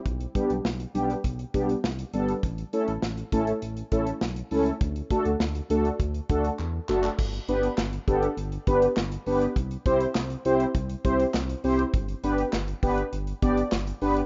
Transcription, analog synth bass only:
X:1
M:4/4
L:1/16
Q:1/4=101
K:G
V:1 name="Analog synth bass" clef=bass
B,,,2 z B,,, B,,,2 B,,,2 B,,,2 B,,,2 C,,2 G,,,2 | A,,,2 z A,,, A,,,2 A,,,2 A,,,2 A,,,2 B,,,2 ^C,,2 | D,,2 z D,, D,,2 D,,2 D,,2 D,,2 E,,2 F,,,2 | G,,,2 G,,,2 G,,,2 G,,,2 G,,,2 G,,,2 G,,,2 G,,,2 |
C,,2 C,,2 C,,2 C,,2 C,,2 C,,2 C,,2 C,,2 | G,,,2 G,,,2 G,,,2 G,,,2 G,,,2 G,,,2 G,,,2 G,,,2 |]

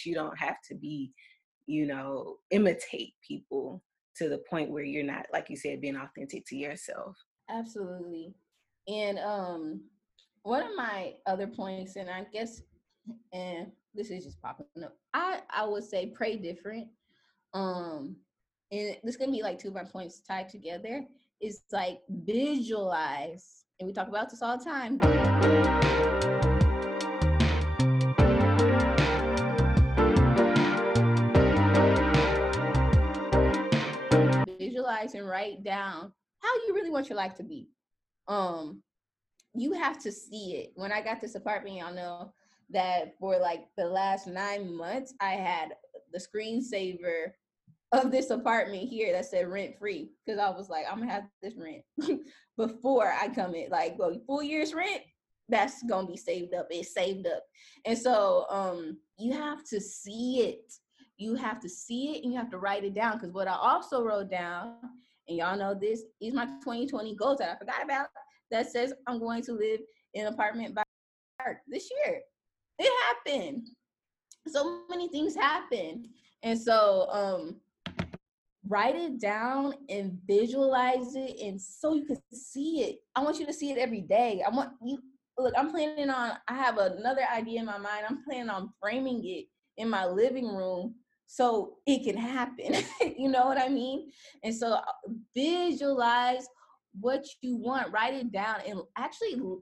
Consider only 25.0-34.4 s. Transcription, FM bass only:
X:1
M:4/4
L:1/16
Q:"Swing 16ths" 1/4=76
K:Cdor
V:1 name="FM bass" clef=bass
C,, G,,2 C,,3 C, C,, z3 E,,3 C,2 | C,, G,,2 C,,3 C, C,, C,,2 C, z3 B,,2 | C,, G,,2 C,,3 C, C,, z2 C,, z3 C,2 |]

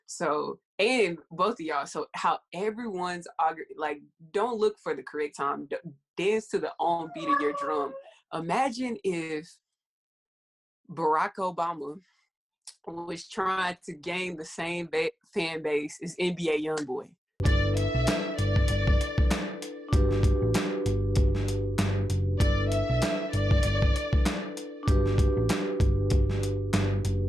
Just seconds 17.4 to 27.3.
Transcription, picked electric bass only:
X:1
M:4/4
L:1/16
Q:"Swing 16ths" 1/4=97
K:G
V:1 name="Picked electric bass" clef=bass
G,,,3 B,,, z2 G,,,2 G,,,2 z6 | G,,,3 A,,, z2 G,,,6 G,,,2 F,,,2 | G,,,3 B,,, z2 G,,,2 G,,,2 z6 | G,,,3 A,,, z2 G,,,6 G,,,2 F,,,2 |]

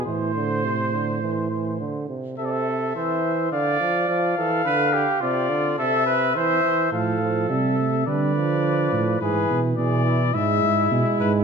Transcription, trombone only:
X:1
M:4/4
L:1/8
Q:1/4=105
K:Am
V:1 name="Trombone" clef=bass
E, D, C, D, E, E, D, C, | C,2 E,2 D, F, F, E, | D,2 C, D, C,2 E, E, | F, F, G, A, G, F,3 |
E,2 E,2 ^G,2 G,2 |]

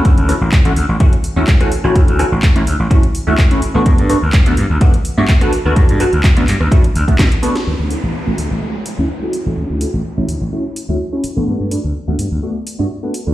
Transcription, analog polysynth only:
X:1
M:4/4
L:1/16
Q:1/4=126
K:D
V:1 name="Analog polysynth"
[A,CEF]2 [A,CEF] z2 [A,CEF] z2 [A,CEF] z2 [A,CEF] z [A,CEF] z [A,CEF]- | [A,CEF]2 [A,CEF] z2 [A,CEF] z2 [A,CEF] z2 [A,CEF] z [A,CEF] z [A,B,DF]- | [A,B,DF]2 [A,B,DF] z2 [A,B,DF] z2 [A,B,DF] z2 [A,B,DF] z [A,B,DF] z [A,B,DF]- | [A,B,DF]2 [A,B,DF] z2 [A,B,DF] z2 [A,B,DF] z2 [A,B,DF] z2 [A,B,DF] z |
z2 [A,CEF] z2 [A,CEF] z2 [A,CEF] z2 [A,CEF] z [A,CEF] z [A,CEF]- | [A,CEF]2 [A,CEF] z2 [A,CEF] z2 [A,CEF] z2 [A,CEF] z [A,CEF] z [A,B,DF]- | [A,B,DF]2 [A,B,DF] z2 [A,B,DF] z2 [A,B,DF] z2 [A,B,DF] z [A,B,DF] z [A,B,DF] |]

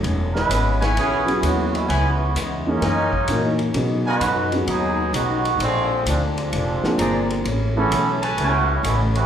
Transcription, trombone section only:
X:1
M:4/4
L:1/8
Q:"Swing" 1/4=130
K:E
V:1 name="Trombone section"
z [G,CEB]2 z [E,B,CG]2 [D,G,B,F] [G,B,CE] | [E,G,B,C]2 z [G,^A,CD]4 z | z [G,DFB]2 z [F,B,DG]2 [D,G,B,F]2 | [=D,^E,G,^B,]2 [E,G,B,=D] [E,G,B,D]4 z |
z [E,B,CA]2 z [E,B,CF]2 [G,B,CE] [E,B,^B,F] |]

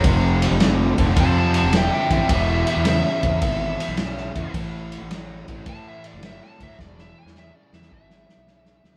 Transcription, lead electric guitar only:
X:1
M:4/4
L:1/8
Q:"Swing" 1/4=107
K:Ephr
V:1 name="Lead electric guitar"
z4 (3[ca] [ca] [ca] (3[eg] [eg] [eg] | (3[Ge] [Ge] [Ge] e6 | z4 (3a e d (3e a e | (3d e ^g (3e d e e4 |]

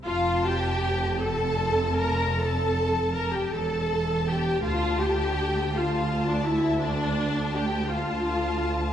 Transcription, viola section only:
X:1
M:12/8
L:1/16
Q:3/8=54
K:F
V:1 name="Viola section"
F2 G4 A4 B2 A4 B G A4 G2 | F2 G4 F3 D E2 D4 G2 F6 |]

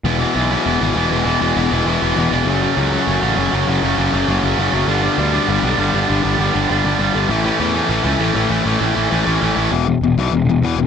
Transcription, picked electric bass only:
X:1
M:4/4
L:1/8
Q:1/4=199
K:Edor
V:1 name="Picked electric bass" clef=bass
E,,,2 B,,,2 E,,, ^G,,, E,,, E,,, | E,,, E,,, E,,, E,,, E,,, E,,, E,,, E,,, | F,,,2 C,,2 F,,, A,,, F,,, F,,, | F,,, F,,, F,,, F,,, F,,, F,,, F,,, F,,, |
G,,,2 D,,2 G,,, B,,, G,,, G,,, | G,,, G,,, G,,, G,,, G,,, G,,, G,,, G,,, | A,,,2 E,,2 A,,, C,, A,,, A,,, | A,,, A,,, A,,, A,,, A,,, A,,, A,,, A,,, |
E,,,2 E,,, B,,, E,,, E,,, E,, E,,, |]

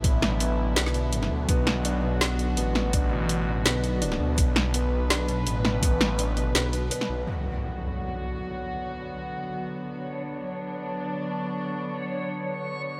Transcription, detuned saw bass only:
X:1
M:4/4
L:1/8
Q:"Swing 16ths" 1/4=166
K:Bm
V:1 name="Detuned saw bass" clef=bass
A,,,4 B,,,3 D,, | B,,,6 A,,,2- | A,,,4 B,,,3 D,, | B,,,6 A,,,2- |
A,,,4 B,,,2 z B,,, | z8 | z8 | z8 |
z8 |]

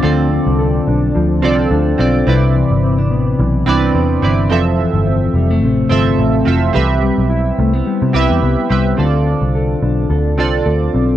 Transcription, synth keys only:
X:1
M:4/4
L:1/8
Q:"Swing 16ths" 1/4=107
K:Ddor
V:1 name="Synth keys"
[CFAd]4 z [CFAd]2 [CFAd] | [CEBd]4 z [CEBd]2 [CEBd] | [F,CAe]4 z [F,CAe]2 [CFAe] | [CGBe]4 z [CGBe]2 [CGBe] |
[CFAd]4 z [CFAd]3 |]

